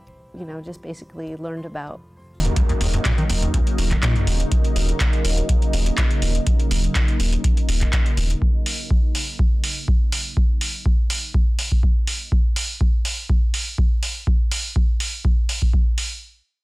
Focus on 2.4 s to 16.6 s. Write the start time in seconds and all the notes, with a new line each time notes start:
Already playing: C#3 F#3 A#3 D#4, downlifter
2.45 D#2, closed hi-hat
2.56 C#2, kick, closed hi-hat
2.69 D#2, closed hi-hat
2.81 D#1 D#2, open hi-hat
2.94 F#2, closed hi-hat
3.05 A#2, kick, clap, closed hi-hat
3.18 D#3, closed hi-hat
3.30 D#1 D#2, open hi-hat
3.42 D#2, closed hi-hat
3.54 C#2, kick, closed hi-hat
3.67 closed hi-hat
3.78 D#1, open hi-hat
3.91 D#3, kick, clap, closed hi-hat
4.03 A#2, kick, clap, closed hi-hat
4.16 F#2, closed hi-hat
4.27 D#1 D#2, open hi-hat
4.40 closed hi-hat
4.52 kick, closed hi-hat
4.64 closed hi-hat
4.76 D#1, open hi-hat
4.89 closed hi-hat
5.00 kick, clap, closed hi-hat
5.13 closed hi-hat
5.25 D#1, open hi-hat
5.38 closed hi-hat
5.49 kick, closed hi-hat
5.62 closed hi-hat
5.73 D#1, open hi-hat
5.86 closed hi-hat
5.98 kick, clap, closed hi-hat
6.11 closed hi-hat
6.22 D#1, open hi-hat
6.35 closed hi-hat
6.47 kick, closed hi-hat
6.60 closed hi-hat
6.71 D#1, open hi-hat
6.84 closed hi-hat
6.95 kick, clap, closed hi-hat
7.08 closed hi-hat
7.20 D#1, open hi-hat
7.33 closed hi-hat
7.44 kick, closed hi-hat
7.57 closed hi-hat
7.69 D#1, open hi-hat
7.81 kick, clap, closed hi-hat
7.93 kick, clap, closed hi-hat
8.06 closed hi-hat
8.17 D#1, open hi-hat
8.30 closed hi-hat
8.42 kick
8.66 open hi-hat
8.91 kick
9.15 open hi-hat
9.39 kick
9.64 open hi-hat
9.88 kick
10.12 open hi-hat
10.37 kick
10.61 open hi-hat
10.86 kick
11.10 open hi-hat
11.34 kick
11.59 open hi-hat
11.72 kick
11.83 kick
12.07 open hi-hat
12.32 kick
12.56 open hi-hat
12.81 kick
13.05 open hi-hat
13.29 kick
13.54 open hi-hat
13.78 kick
14.03 open hi-hat
14.27 kick
14.51 open hi-hat
14.76 kick
15.00 open hi-hat
15.25 kick
15.49 open hi-hat
15.62 kick
15.73 kick
15.98 open hi-hat